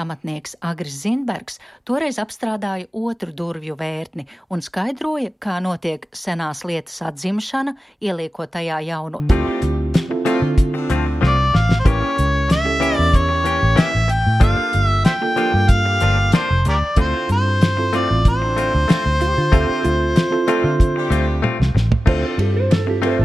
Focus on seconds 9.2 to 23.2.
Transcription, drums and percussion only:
9.29 kick, closed hi-hat
9.62 closed hi-hat
9.94 snare, closed hi-hat
10.26 closed hi-hat
10.58 kick, closed hi-hat
10.90 closed hi-hat
11.23 snare
11.55 snare
11.71 snare
11.86 kick, closed hi-hat
12.18 closed hi-hat
12.50 snare, closed hi-hat
12.82 closed hi-hat
13.14 kick, closed hi-hat
13.45 closed hi-hat
13.77 snare, closed hi-hat
14.09 closed hi-hat
14.41 kick, closed hi-hat
14.73 closed hi-hat
15.05 snare, closed hi-hat
15.37 closed hi-hat
15.69 kick, closed hi-hat
16.00 closed hi-hat
16.32 snare, closed hi-hat
16.65 closed hi-hat
16.96 kick, closed hi-hat
17.29 closed hi-hat
17.61 snare, closed hi-hat
17.93 closed hi-hat
18.25 kick, closed hi-hat
18.58 closed hi-hat
18.89 snare, closed hi-hat
19.21 closed hi-hat
19.53 kick, closed hi-hat
19.84 closed hi-hat
20.16 snare, closed hi-hat
20.48 closed hi-hat
20.80 kick, closed hi-hat
21.12 closed hi-hat
21.44 high tom
21.62 snare
21.77 snare
21.92 floor tom
22.07 kick, crash
22.39 ride
22.71 snare, ride
23.03 ride

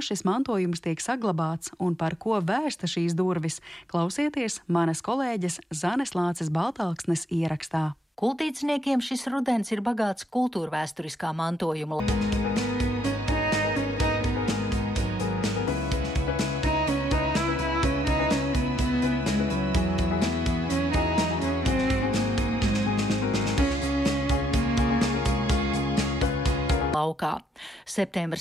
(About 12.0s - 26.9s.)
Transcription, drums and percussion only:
12.08 kick, closed hi-hat
12.20 snare
12.32 kick, closed hi-hat
12.56 snare, closed hi-hat
12.80 kick, closed hi-hat
13.04 closed hi-hat
13.28 kick, closed hi-hat
13.52 snare, closed hi-hat
13.76 closed hi-hat
14.00 kick, closed hi-hat
14.24 kick, closed hi-hat
14.48 snare, closed hi-hat
14.72 kick, closed hi-hat
14.96 kick, closed hi-hat
15.20 closed hi-hat
15.44 snare, closed hi-hat
15.67 open hi-hat
15.92 kick, closed hi-hat
16.04 snare
16.15 kick, closed hi-hat
16.39 snare, closed hi-hat
16.63 kick, closed hi-hat
16.87 closed hi-hat
17.11 kick, closed hi-hat
17.35 snare, closed hi-hat
17.59 closed hi-hat
17.83 kick, closed hi-hat
18.07 kick, closed hi-hat
18.30 snare, closed hi-hat
18.55 kick, closed hi-hat
18.79 kick, closed hi-hat
19.02 closed hi-hat
19.26 snare, closed hi-hat
19.50 closed hi-hat
19.75 kick, closed hi-hat
19.98 kick, closed hi-hat
20.22 snare, closed hi-hat
20.46 kick, closed hi-hat
20.70 closed hi-hat
20.93 kick, closed hi-hat
21.18 snare, closed hi-hat
21.42 closed hi-hat
21.66 kick, closed hi-hat
21.78 snare
21.90 kick, closed hi-hat
22.14 snare, closed hi-hat
22.38 kick, closed hi-hat
22.62 kick, snare
22.74 snare
22.98 snare
23.10 snare
23.34 snare
23.46 snare
23.58 kick, crash
23.70 snare
23.82 hi-hat pedal, open hi-hat
24.05 snare, hi-hat pedal, open hi-hat
24.29 kick, hi-hat pedal, open hi-hat
24.54 kick, hi-hat pedal, open hi-hat
24.77 kick, hi-hat pedal, open hi-hat
25.01 snare, hi-hat pedal, open hi-hat
25.25 kick, hi-hat pedal, open hi-hat
25.50 kick, hi-hat pedal, open hi-hat
25.73 hi-hat pedal, open hi-hat
25.97 snare, hi-hat pedal, open hi-hat
26.21 kick, hi-hat pedal, open hi-hat
26.46 kick, hi-hat pedal, open hi-hat
26.69 kick, hi-hat pedal, open hi-hat

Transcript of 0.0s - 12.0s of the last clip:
šis mantojums tiek saglabāts un par ko vēsta šīs durvis, klausieties manas kolēģes Zanes Lāces Baltāksnes ierakstā. Kultīciniekiem šis rudens ir bagāts kultūrvēturiskā mantojuma